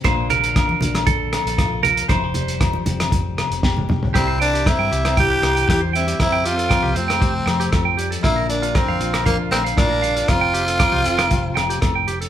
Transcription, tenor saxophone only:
X:1
M:4/4
L:1/8
Q:1/4=117
K:F
V:1 name="Tenor saxophone"
z8 | z8 | C D E2 G2 G E | E F2 C4 z |
E D C2 B, C D2 | F6 z2 |]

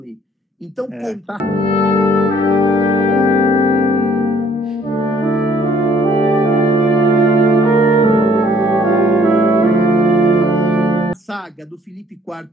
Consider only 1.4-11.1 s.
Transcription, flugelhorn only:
X:1
M:4/4
L:1/8
Q:1/4=75
K:Gm
V:1 name="Flugelhorn"
B,2 B,4- B, z | [K:Dm] D E F G F3 B | A G F E F2 D2 |]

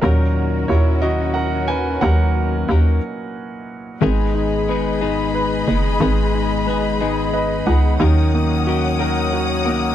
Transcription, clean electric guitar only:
X:1
M:6/8
L:1/8
Q:3/8=60
K:G#m
V:1 name="Clean electric guitar"
[D,F,CDA]2 [F,CDA] [D,F,CDA]2 [CDA] | [D,F,CDA]2 [F,CDA] z3 | [G,,D,G,B,DG]2 [G,B,DG] [G,,D,G,B,DG]2 [G,B,DG] | [G,,D,G,B,DG]2 [G,B,DG] [G,,D,G,B,DG]2 [G,B,DG] |
[D,F,CDA]2 [F,CDA] [D,F,CDA]2 [CDA] |]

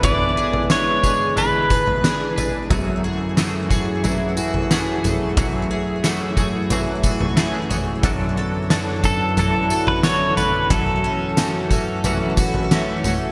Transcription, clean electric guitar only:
X:1
M:4/4
L:1/8
Q:1/4=90
K:F#m
V:1 name="Clean electric guitar"
[E,DGB] [DGB] [E,DGB] [DGB] [E,DGB] [DGB] [E,DGB] [DGB] | [F,,E,F,A,FG] [E,A,FG] [E,A,FG] [E,A,FG] [F,,E,F,A,FG] [E,A,FG] [E,A,FG] [E,A,FG] | [F,,E,F,A,FG] [E,A,FG] [E,A,FG] [E,A,FG] [F,,E,F,A,FG] [E,A,FG] [E,A,FG] [E,A,FG] | [F,,E,F,DFA] [E,DFA] [E,DFA] [E,DFA] [F,,E,F,DFA] [E,DFA] [E,DFA] [E,DFA] |
[F,,E,F,A,CF] [E,A,CF] [E,A,CF] [E,A,CF] [F,,E,F,A,CF] [E,A,CF] [E,A,CF] [E,A,CF] |]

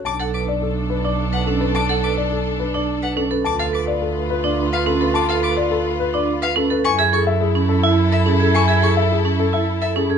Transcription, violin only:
X:1
M:3/4
L:1/16
Q:1/4=106
K:Bdor
V:1 name="Violin"
d' f d' z6 f z2 | d' f d' z6 f z2 | d' =f d' z6 f z2 | d' =f d' z6 f z2 |
c' e c' z6 e z2 | c' e c' z6 e z2 |]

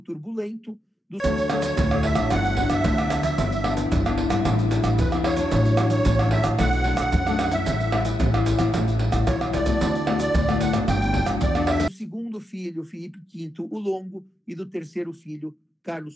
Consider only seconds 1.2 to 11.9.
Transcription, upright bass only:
X:1
M:4/4
L:1/16
Q:1/4=112
K:D
V:1 name="Upright bass" clef=bass
D,,4 D,,3 A,,, G,,,3 G,,, D,,4 | G,,,4 G,,,3 ^G,,, A,,,3 A,,, E,,4 | A,,,4 A,,,3 A,,, B,,,3 B,,, F,,4 | A,,,4 A,,,3 A,,, A,,,3 A,,, B,,,2 C,,2 |
D,,4 D,,3 ^G,,, =G,,,3 G,,, E,,4 |]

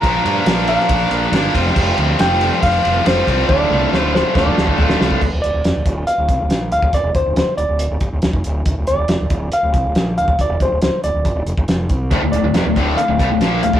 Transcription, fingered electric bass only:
X:1
M:4/4
L:1/16
Q:1/4=139
K:Dm
V:1 name="Fingered electric bass" clef=bass
B,,,2 G,,2 B,,,4 B,,,2 B,,,2 G,,,2 F,,,2 | F,,,2 D,,2 F,,,4 F,,,2 F,,,2 F,,,2 C,,2 | D,,,2 C,,2 D,,,4 D,,,2 D,,,2 D,,,2 C,,2 | D,,, D,,, D,,, D,,, F,,, D,,, D,,,2 z D,,, C,, D,,, B,,,2 D,,, D,,, |
D,,, E,,, D,,, D,,, D,,, z D,,, D,,,2 D,,, G,,, D,,, D,,, F,,, D,,,2 | D,,, D,,, D,,, D,,, F,,, D,,, D,,,2 z D,,, C,, D,,, B,,,2 D,,, D,,, | D,,, E,,, D,,, D,,, D,,, z D,,, D,,, G,,, D,,, F,,, D,,, F,,,2 C,,2 | D,,, D,,, D,,, D,,, F,,, D,,, D,,,2 z D,,, C,, D,,, B,,,2 D,,, D,,, |]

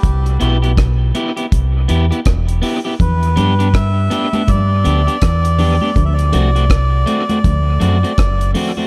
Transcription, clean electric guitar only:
X:1
M:4/4
L:1/16
Q:"Swing 16ths" 1/4=81
K:Em
V:1 name="Clean electric guitar"
z2 [B,EG] [B,EG] z2 [B,EG] [B,EG] z2 [B,EG] [B,EG] z2 [B,EG] [B,EG] | z2 [B,DG] [B,DG] z2 [B,DG] [B,DG] z2 [B,DG] [B,DG] z2 [B,DG] [B,DG] | z2 [A,CF] [A,CF] z2 [A,CF] [A,CF] z2 [A,CF] [A,CF] z2 [A,CF] [A,CF] |]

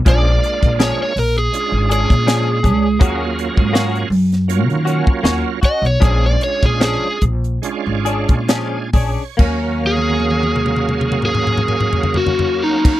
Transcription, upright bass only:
X:1
M:4/4
L:1/16
Q:"Swing 16ths" 1/4=76
K:Ebm
V:1 name="Upright bass" clef=bass
B,,,2 z B,,,2 z B,,,2 z A,,,2 B,,3 ^C,,2 | E,,3 A,,3 G,,3 E,2 z E,, z2 C,, | B,,,2 z B,,,2 z B,,,2 z A,,,2 B,,3 B,,, z | E,,16 |]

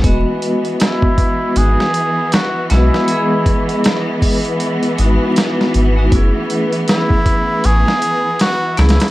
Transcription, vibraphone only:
X:1
M:4/4
L:1/16
Q:"Swing 16ths" 1/4=79
K:E
V:1 name="Vibraphone"
[G,B,Fd]8 [G,B,DF] z4 z [G,B,Fd]2 | [G,B,Gd]8- [G,B,Gd]2 [G,B,DF]4- [G,B,DF] [G,B,DF] | [A,CEG]8 [A,CEG] z4 z [A,CEG]2 |]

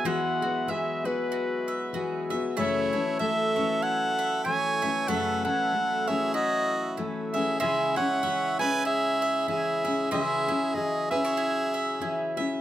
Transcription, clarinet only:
X:1
M:4/4
L:1/8
Q:"Swing" 1/4=95
K:F#dor
V:1 name="Clarinet"
f2 e B4 z | c2 e2 f2 g2 | f f2 e d2 z e | e f2 g e2 e2 |
e2 d e4 z |]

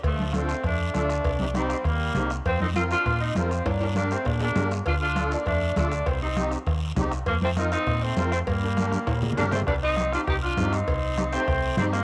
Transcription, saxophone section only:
X:1
M:4/4
L:1/8
Q:1/4=200
K:Cdor
V:1 name="Saxophone section"
[F,A,]2 [A,C]2 [A,D]2 [A,D]2- | [A,D]2 [G,C]2 [G,B,]3 z | [F,C] [CE] [CF] [DF]2 [CE] [F,C]2 | [B,D]2 [B,D] [A,C] [B,D] [B,D]2 z |
[DF] [DF]2 [B,D] [A,D]2 [A,D]2 | [G,C] [CE]2 z4 z | [F,B,] [A,C] [CE] [CE]2 [A,C]2 [A,C] | [G,B,]6 [B,D] [A,C] |
[G,D] [CE]2 [DF] [EG] [DF]2 [CE]- | [CE]3 [A,C]3 [G,C] [F,B,] |]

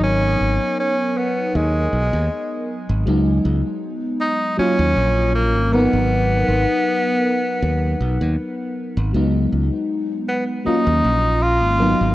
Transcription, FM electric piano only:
X:1
M:4/4
L:1/8
Q:"Swing 16ths" 1/4=79
K:G#dor
V:1 name="FM electric piano"
[F,B,DA]8 | [F,G,B,D]4 [F,A,CE]3 [F,B,DA]- | [F,B,DA]8 | [F,G,B,D]4 [F,A,CE]3 [F,B,DA] |]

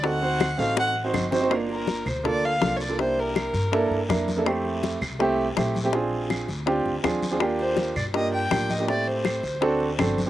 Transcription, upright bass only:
X:1
M:4/4
L:1/8
Q:1/4=163
K:Gm
V:1 name="Upright bass" clef=bass
D,,3 A,,,3 G,,,2- | G,,,3 D,,3 C,,2- | C,,3 G,,2 G,, F,,2- | F,,3 C,,3 B,,,2- |
B,,,3 D,,2 D,, E,,2- | E,,3 G,,3 A,,2- | A,,3 D,,3 G,,,2 |]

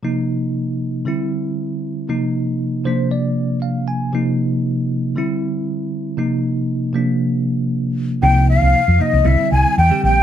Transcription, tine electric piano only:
X:1
M:4/4
L:1/16
Q:"Swing 16ths" 1/4=117
K:Cm
V:1 name="Tine electric piano"
z16 | z6 c2 d4 f2 a2 | z16 | z16 |
z16 |]
V:2 name="Tine electric piano" clef=bass
[C,F,B,E]8 [D,G,C=E]8 | [C,F,B,E]6 [C,F,B,D]8- [C,F,B,D]2 | [C,F,B,E]8 [D,G,C=E]8 | [C,F,B,E]6 [C,F,B,D]8- [C,F,B,D]2 |
[C,F,B,E]4 z2 [C,F,B,E]2 [D,G,C=E]4 z [D,G,CG]2 z |]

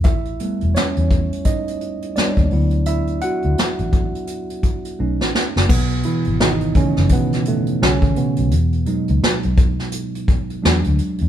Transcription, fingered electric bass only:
X:1
M:4/4
L:1/16
Q:"Swing 16ths" 1/4=85
K:Bmix
V:1 name="Fingered electric bass" clef=bass
A,,,2 z E,,, z E,,2 z6 D,, =D,,2- | =D,,2 z D,, z A,,,2 z4 z B,,, A,,, z F,,, | B,,,2 z G,,,3 z F,,, z4 B,,, A,,, z B,,, | E,,2 z C,, z B,,,2 z4 z E,, =D,, z E,, |]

